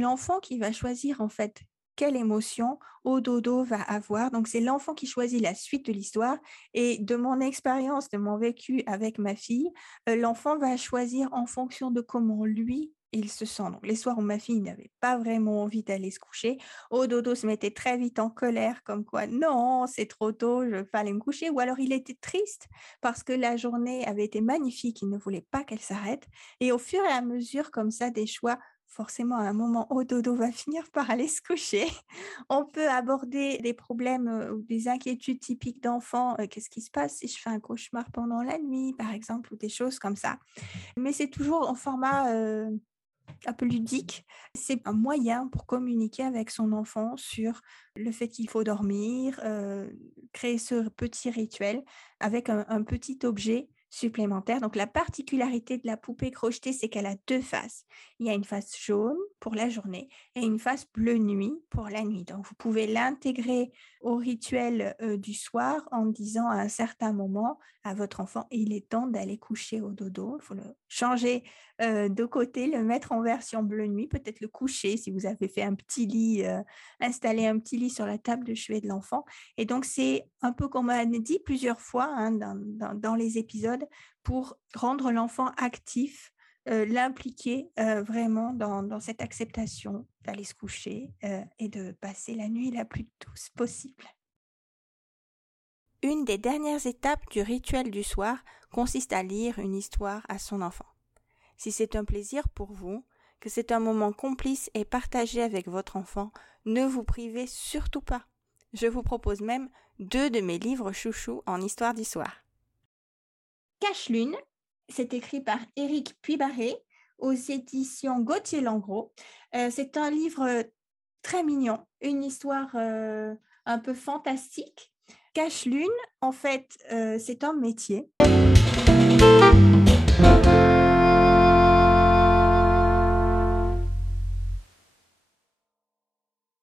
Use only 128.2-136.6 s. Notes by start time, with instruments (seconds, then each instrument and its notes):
Already playing: hollow-body jazz guitar D3 A3 C4 F#4
128.24 upright bass F#2, kick, ride
128.43 kick
128.55 upright bass A2, kick, hi-hat pedal, ride
128.66 snare
128.74 muted upright bass stroke, snare, ride
128.86 upright bass C3, hollow-body jazz guitar G3 A#3 E4, kick, ride
128.98 snare
129.09 snare
129.19 upright bass A#2, tenor saxophone A4, trumpet C5, kick, hi-hat pedal, ride
129.39 tenor saxophone G4, trumpet A#4, ride
129.52 upright bass G2, mid tom
129.73 mid tom
129.86 upright bass E2, snare, hi-hat pedal
130.08 kick, crash
130.19 upright bass F1, hollow-body jazz guitar F3, trumpet A3, tenor saxophone F4, kick, snare
130.23 hollow-body jazz guitar C4
130.28 hollow-body jazz guitar E4 A4
130.41 upright bass F1, hollow-body jazz guitar F3, trumpet A3, kick, crash
130.45 hollow-body jazz guitar C4, tenor saxophone F4
130.53 hollow-body jazz guitar A4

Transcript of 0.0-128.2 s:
l'enfant qui va choisir en fait quelle émotion au dodo va avoir. Donc, c'est l'enfant qui choisit la suite de l'histoire. Et de mon expérience, de mon vécu avec ma fille, euh, l'enfant va choisir en fonction de comment lui, il se sent. Donc, les soirs où ma fille n'avait pas vraiment envie d'aller se coucher, au dodo se mettait très vite en colère, comme quoi, non, c'est trop tôt, je vais pas aller me coucher. Ou alors, il était triste parce que la journée avait été magnifique, il ne voulait pas qu'elle s'arrête. Et au fur et à mesure, comme ça, des choix forcément à un moment au dodo va finir par aller se coucher. On peut aborder des problèmes euh, ou des inquiétudes typiques d'enfants. Euh, qu'est-ce qui se passe si je fais un cauchemar pendant la nuit, par exemple, ou des choses comme ça. Mais c'est toujours en format euh, un peu ludique. C'est un moyen pour communiquer avec son enfant sur le fait qu'il faut dormir, créer ce petit rituel avec un petit objet supplémentaire. Donc la particularité de la poupée crochetée, c'est qu'elle a deux faces. Il y a une face jaune pour la journée et une face bleu nuit pour la nuit. Donc vous pouvez l'intégrer au rituel euh, du soir en disant à un certain moment à votre enfant, il est temps d'aller coucher au dodo. Il faut le changer euh, de côté, le mettre en version bleu nuit, peut-être le coucher si vous avez fait un petit lit, euh, installer un petit lit sur la table de chevet de l'enfant. Et donc c'est un peu comme on a dit plusieurs fois hein, dans les épisodes, pour rendre l'enfant actif, euh, l'impliquer euh, vraiment dans, cette acceptation d'aller se coucher euh, et de passer la nuit la plus douce possible. Une des dernières étapes du rituel du soir consiste à lire une histoire à son enfant. Si c'est un plaisir pour vous, que c'est un moment complice et partagé avec votre enfant, ne vous privez surtout pas. Je vous propose même deux de mes livres chouchous en histoire du soir. Cache-Lune, c'est écrit par Éric Puybarré aux éditions Gauthier Langros. Euh, c'est un livre très mignon, une histoire euh, un peu fantastique. Cache-Lune, en fait, euh, c'est un métier,